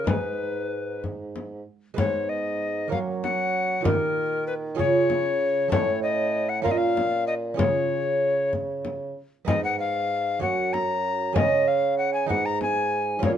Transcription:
0.04 G#2 G#3 D#4 G#4 B4, frame drum
1.04 frame drum
1.36 frame drum
1.94 G#2 G#3 B3 B4, frame drum
1.98 C#5
2.29 D#5
2.88 F#3 A#3 C#4 A#4 F5
2.92 F#3, frame drum
3.23 F#5, frame drum
3.81 A#2 D#3 D#4 G4
3.85 D#3 A#4, frame drum
4.47 B4
4.75 C#3 C#4 F4 G#4 C#5
4.79 C#3, frame drum
5.10 frame drum
5.68 A2 C#4 A4 C#5, frame drum
5.73 A2
6.03 D#5
6.49 F#5
6.62 A#2 C#4 F4 A#4 F5, frame drum
6.66 A#2
6.71 D#5
6.77 F5
6.97 frame drum
7.27 D#5
7.54 C#4 F4 G#4
7.58 C#3 C#5, frame drum
8.53 frame drum
8.85 frame drum
9.45 G#2 B3 D#4 G#4 D#5, frame drum
9.64 F#5
9.79 F5
10.39 F#2 C#4 F#4 C#5 F#5, frame drum
10.73 A#5, frame drum
11.33 C#3 C#4 G#4 C#5 D#5, frame drum
11.68 F5
11.98 F#5
12.14 G#5
12.26 G#2 D#4 G#4 B4 F#5, frame drum
12.45 A#5
12.61 G#5, frame drum
13.19 C#4 F4 A#4, frame drum
13.23 A#2 C#5

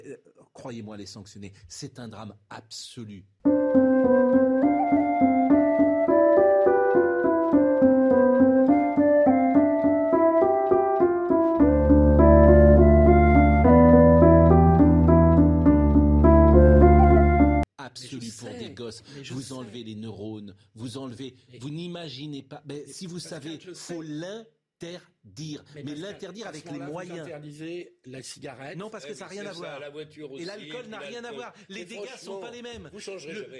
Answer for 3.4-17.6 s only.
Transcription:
3.45 D4 C5
3.74 C4
4.04 B3
4.33 C4
4.63 D4 F5
4.80 F5 G5
4.92 D4
4.97 E5 F5
5.21 C4
5.50 D4 E5
5.79 D4
6.08 E4 D5
6.37 G4
6.66 G4 B4
6.95 F4
7.24 E4
7.53 D4 C5
7.82 C4
8.11 B3
8.40 C4
8.68 D4 F5
8.97 D4 D5
9.26 C4 G5
9.30 F5
9.55 D4 E5
9.84 D4
10.13 E4
10.42 G4
10.71 G4
11.00 F4
11.30 E4
11.60 D2 D4 C5
11.89 D4
12.19 E4 D5
12.47 F4
12.77 F4 E5
13.06 F4 F5
13.35 D4
13.64 E2 B3 E5
13.69 D5
13.93 B3
14.22 E4
14.50 G4
14.79 D4
15.08 E4
15.37 D4
15.66 D2 D4
15.95 D4
16.24 E4
16.53 F4 C5
16.81 F4 F5
16.99 G5
17.04 F5
17.10 F4
17.16 E5
17.21 F5
17.39 D4

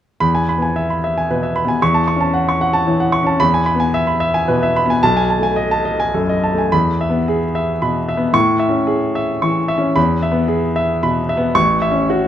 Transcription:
0.20 E2 B5
0.35 G#5
0.49 B5
0.58 B3
0.62 G#5
0.76 E5
0.90 B5
1.04 E5
1.18 G#5
1.30 B2 B4
1.43 E5
1.56 B5
1.65 B3 G#5
1.82 E2 C#6
1.94 A5
2.08 C#6
2.16 C#4
2.21 A5
2.34 F#5
2.49 C#6
2.61 F#5
2.73 A5
2.87 E3 C#5
3.00 F#5
3.12 C#6
3.23 C#4 A5
3.40 E2 B5
3.54 G#5
3.66 B5
3.75 B3
3.80 G#5
3.94 E5
4.07 B5
4.20 E5
4.34 G#5
4.48 B2 B4
4.63 E5
4.76 B5
4.86 B3
4.90 G#5
5.03 B1 A5
5.17 G#5
5.30 A5
5.39 A3 G#5
5.56 D#5
5.71 A5
5.85 D#5
6.00 G#5
6.14 F#2 A4
6.29 D#5
6.44 A5
6.54 A3
6.58 G#5
6.72 E2 B5
7.01 E5
7.10 B3
7.28 G#4
7.55 E5
7.82 B2 B5
8.09 E5
8.17 B3
8.33 A2 C#6
8.60 E5
8.69 C#4
8.87 G#4
9.15 E5
9.42 E3 C#6
9.68 E5
9.78 C#4
9.96 E2 B5
10.22 E5
10.32 B3
10.48 G#4
10.76 E5
11.03 B2 B5
11.29 E5
11.37 B3
11.55 A1 C#6
11.82 E5
11.91 C#4
12.10 F#4

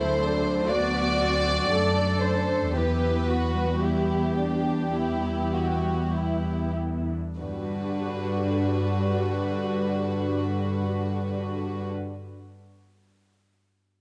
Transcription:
Already playing: D2 D3 F#3 A3 C4 E4 F#4 A4 C5
0.21 A3 D4 B5
0.45 A4
0.70 F#3 B3 F#4 D5
0.94 A4
1.20 C4 F#4
1.46 C4
1.70 F#2 F#3 A3 D4 A4
1.96 A4
2.21 A3 C5 B5
2.48 A4
2.74 E2 E3 B3 E4 G4 B4
3.01 E4
3.28 B3 F#4
3.54 G3
3.82 B3 E4 G4
4.37 D4 A4
4.94 G3 B3 E4
5.53 B3 F#4
5.82 G3
6.13 B3 E4
6.76 A4
7.09 D4
7.39 G2 D3 G3 D4 F#4 B4
7.47 G3
7.54 B3
7.61 F#4
7.69 B4

